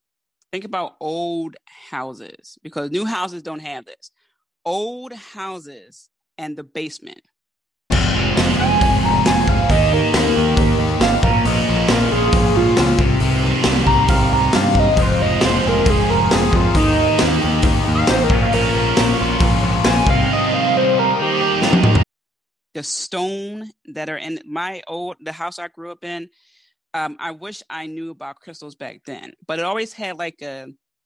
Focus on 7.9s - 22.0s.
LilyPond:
<<
  \new Staff \with { instrumentName = "Analog synth pad" } { \time 4/4 \key f \minor \tempo 4 = 136 << { r1 | r1 | r1 | r1 |
<c'' f'' c'''>1 | <ees'' g'' ees'''>2.~ <ees'' g'' ees'''>8 <des'' f'' des'''>8~ | <des'' f'' des'''>2.~ <des'' f'' des'''>8 <ees'' g'' ees'''>8~ | <ees'' g'' ees'''>1 | } \\ { r1 | r1 | r1 | r1 |
aes'1 | bes'1~ | bes'2.~ bes'8 c''8~ | c''2 bes'2 | } >> }
  \new Staff \with { instrumentName = "Analog synth lead" } { \time 4/4 \key f \minor r4. aes''4 bes''8 aes''8 f''8 | ees''8 bes'2 r8 f''8 bes'8 | ees''4 bes'8 aes'4 f'4 r8 | r4. bes''8 f''8 bes''8 f''8 ees''8 |
c''8 ees''8 c''8 bes'8 aes'8 bes'8 aes'8 f'8 | ees'2 \tuplet 3/2 { r4 f''8 c''8 bes'8 f''8 } | \tuplet 3/2 { bes'8 bes'8 bes'8 } r2 aes''8 f''8 | ees''8 f''8 c''8 bes'8 g'4 r4 | }
  \new Staff \with { instrumentName = "Overdriven electric guitar" } { \time 4/4 \key f \minor f,8 f8 aes8 aes'8 c'8 aes'8 c'8 f8 | ees8 ees8 bes8 g'8 ees'8 g'8 ees'8 bes,8 | bes,8 f8 bes8 f'8 des'8 f'8 des'8 c8 | c8 ees8 g8 g'8 c'8 g'8 c'8 ees8 |
f,8 f8 aes8 aes'8 c'8 aes'8 c'8 f8 | ees8 ees8 bes8 g'8 ees'8 g'8 ees'8 bes,8 | bes,8 f8 bes8 f'8 des'8 f'8 des'8 c8 | c8 ees8 g8 g'8 ees8 g'8 ees'8 ees8 | }
  \new Staff \with { instrumentName = "Overdriven electric guitar" } { \time 4/4 \key f \minor <f aes c' f'>1 | <ees bes ees' g'>2.~ <ees bes ees' g'>8 <bes, f bes des' f'>8~ | <bes, f bes des' f'>2.~ <bes, f bes des' f'>8 <c ees g c' g'>8~ | <c ees g c' g'>1 |
<f aes c' f'>1 | <ees bes ees' g'>2.~ <ees bes ees' g'>8 <bes, f bes des' f'>8~ | <bes, f bes des' f'>2.~ <bes, f bes des' f'>8 <c g c' ees'>8~ | <c g c' ees'>2 <ees g bes ees'>2 | }
  \new Staff \with { instrumentName = "Picked electric bass" } { \clef bass \time 4/4 \key f \minor f,,8 f,,8 f,,8 f,,8 f,,8 f,,8 f,,8 f,,8 | ees,4 ees,8 ees,8 ees,8 ees,8 aes,,8 bes,,8 | bes,,8 bes,,8 bes,,8 bes,,8 bes,,8 bes,,8 des,8 c,8 | c,4 c,8 c,8 c,8 c,8 g,4 |
f,,8 f,,8 f,,8 f,,8 f,,8 f,,8 f,,8 f,8 | ees,4 ees,8 ees,8 ees,8 ees,8 a,,8 bes,,8 | bes,,8 bes,,8 bes,,8 bes,,8 bes,,8 bes,,8 bes,,8 c,8 | r1 | }
  \new DrumStaff \with { instrumentName = "Drums" } \drummode { \time 4/4 <cymc bd>4 <hho sn>4 <hho bd>4 <hho sn>8 bd8 | <hho bd>4 <hho sn>4 <hho bd>4 <hho sn>8 bd8 | hho4 <hho sn>4 <hho bd>4 <hho sn>8 bd8 | hho4 <hho sn>8 bd8 <hho bd>4 <hho sn>8 bd8 |
<hho bd>4 <hho sn>4 <hho bd>4 <hho sn>8 bd8 | <hho bd>4 <hho sn>4 <hho bd>4 <hho sn>8 bd8 | hho4 <hho sn>4 <hho bd>4 <hho sn>8 bd8 | r4 r4 r4 sn16 tommh16 toml16 tomfh16 | }
>>